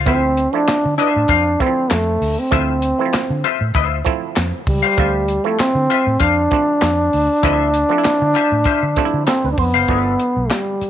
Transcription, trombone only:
0.06 0.55 C4 loud
0.53 0.97 D4 loud
0.98 1.63 D4 loud
1.61 1.93 C4 loud
1.91 2.41 A3 medium
2.39 3.61 C4 medium
4.69 5.48 G3 loud
5.47 5.60 A3 loud
5.60 6.23 C4 loud
6.21 9.26 D4 loud
9.27 9.49 C4 loud
9.53 9.60 D4 medium
9.58 10.52 B3 loud
10.50 10.89 G3 medium

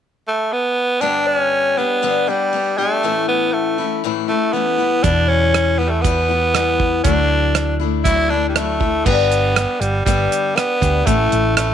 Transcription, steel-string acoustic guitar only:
1.01 1.77 G2 medium
1.01 1.77 D3 medium
1.01 1.77 G3 medium
1.01 1.77 B3 medium
1.01 1.76 G4 medium
1.77 2.02 G3 soft
1.77 2.02 B3 soft
1.77 2.03 D4 soft
1.77 2.02 G4 soft
2.02 2.27 G2 medium
2.02 2.28 D3 medium
2.02 2.28 G3 medium
2.02 2.28 B3 medium
2.02 2.27 D4 medium
2.02 2.26 G4 medium
2.27 2.52 G3 soft
2.27 2.53 B3 soft
2.27 2.53 D4 soft
2.27 2.52 G4 soft
2.53 2.78 G3 medium
2.53 2.78 B3 medium
2.53 2.78 D4 medium
2.53 2.77 G4 medium
2.78 3.04 G3 soft
2.78 3.04 B3 soft
2.78 3.04 D4 soft
2.78 3.03 G4 soft
3.03 3.78 A2 medium
3.03 4.04 E3 medium
3.03 3.79 A3 medium
3.03 3.78 C#4 medium
3.03 3.78 E4 medium
3.78 4.04 A3 soft
3.78 4.04 C#4 soft
3.78 4.03 E4 soft
4.04 4.29 A2 medium
4.04 4.29 E3 medium
4.04 4.29 A3 medium
4.04 4.29 C#4 medium
4.04 4.27 E4 medium
4.28 4.53 A3 soft
4.28 4.54 C#4 soft
4.28 4.53 E4 soft
4.53 4.78 E3 medium
4.53 4.79 A3 medium
4.53 4.79 C#4 medium
4.53 4.77 E4 medium
4.78 5.04 E3 soft
4.78 5.04 G3 soft
4.78 5.04 B3 soft
4.78 5.03 E4 soft
5.03 5.79 E2 medium
5.03 5.79 B2 medium
5.03 5.81 E3 medium
5.03 5.80 G3 medium
5.03 5.79 B3 medium
5.03 5.78 E4 medium
5.79 6.04 E3 soft
5.79 6.04 G3 soft
5.79 6.05 B3 soft
5.79 6.04 E4 soft
6.04 6.29 E2 medium
6.04 6.29 B2 medium
6.04 6.30 E3 medium
6.04 6.30 G3 medium
6.04 6.29 B3 medium
6.04 6.27 E4 medium
6.29 6.53 E3 soft
6.29 6.54 G3 soft
6.29 6.55 B3 soft
6.29 6.54 E4 soft
6.54 7.04 E3 medium
6.54 7.05 G3 medium
6.54 7.06 B3 medium
6.54 7.06 E4 medium
7.05 7.80 D3 medium
7.05 7.80 F#3 medium
7.05 7.81 A3 medium
7.05 7.80 D4 medium
7.05 7.78 E4 medium
7.80 8.05 A3 soft
7.80 8.06 D4 soft
7.80 8.05 E4 medium
8.05 8.30 D3 medium
8.05 8.31 F#3 medium
8.05 8.31 A3 medium
8.05 8.31 D4 medium
8.05 8.29 E4 medium
8.30 8.56 A3 soft
8.30 8.56 D4 soft
8.30 8.55 E4 medium
8.56 8.81 F#3 medium
8.56 8.81 A3 medium
8.56 8.81 D4 medium
8.56 8.79 E4 medium
8.80 9.07 A3 soft
8.80 9.06 D4 soft
8.80 9.05 E4 soft
9.06 9.56 G2 medium
9.06 9.56 D3 medium
9.06 9.54 G3 medium
9.06 9.55 B3 medium
9.06 9.57 D4 medium
9.06 9.57 G4 medium
9.55 10.06 G3 medium
9.55 10.06 B3 medium
9.55 10.07 D4 medium
9.55 10.07 G4 medium
10.06 10.56 G2 medium
10.06 10.57 D3 medium
10.06 10.55 G3 medium
10.06 10.56 B3 medium
10.06 10.57 D4 medium
10.06 10.57 G4 medium
10.56 10.81 G3 medium
10.56 10.82 B3 medium
10.56 10.82 D4 medium
10.56 10.80 G4 medium
10.81 11.07 G3 soft
10.81 11.07 B3 soft
10.81 11.07 D4 soft
10.81 11.06 G4 soft
11.06 11.32 A2 medium
11.06 11.32 E3 medium
11.06 11.32 A3 medium
11.06 11.32 C#4 medium
11.06 11.31 E4 medium
11.32 11.57 A3 soft
11.32 11.58 C#4 soft
11.32 11.57 E4 soft
11.57 11.74 E3 medium
11.57 11.74 A3 medium
11.57 11.74 C#4 medium
11.57 11.74 E4 medium

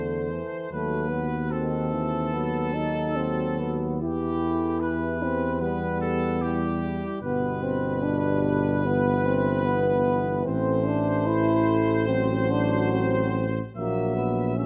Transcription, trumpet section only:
0.00 0.71 C5 soft
0.73 1.52 B4 soft
1.52 3.84 A4 soft
4.01 4.80 G4 soft
4.81 5.59 B4 soft
5.61 6.02 B4 soft
6.01 6.42 A4 medium
6.42 7.22 G4 soft
7.21 10.42 B4 soft
10.47 13.60 C5 medium
13.77 14.55 E5 medium
14.59 14.65 E5 soft

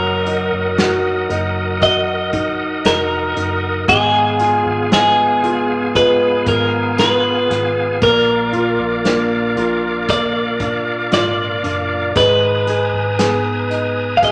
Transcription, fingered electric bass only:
0.00 0.48 F#1 loud
0.53 1.26 F#1 medium
1.30 2.81 F#1 loud
2.85 3.33 F1 medium
3.37 3.85 F#1 medium
3.89 4.62 G#1 loud
4.66 6.43 G#1 medium
6.46 7.46 G#1 loud
7.50 7.98 G#1 medium
8.02 8.75 A#1 medium
8.80 9.53 A#1 medium
9.57 11.08 A#1 medium
11.12 11.60 G#1 medium
11.64 12.12 F#1 medium
12.16 12.89 G#1 loud
12.93 14.31 G#1 medium

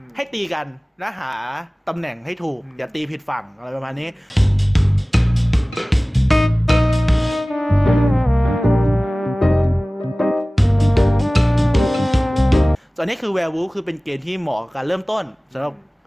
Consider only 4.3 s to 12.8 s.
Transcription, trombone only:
7.49 8.12 D4 medium
8.11 8.28 C4 medium
8.27 8.67 A#3 medium
8.66 10.20 G3 medium
10.60 11.23 A#3 medium
11.21 11.79 D4 loud
11.77 12.57 C4 medium
12.55 12.75 A#3 medium

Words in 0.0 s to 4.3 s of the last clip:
ให้ตีกันและหาตำแหน่งให้ถูกอย่าตีผิดฝั่งอะไรประมาณนี้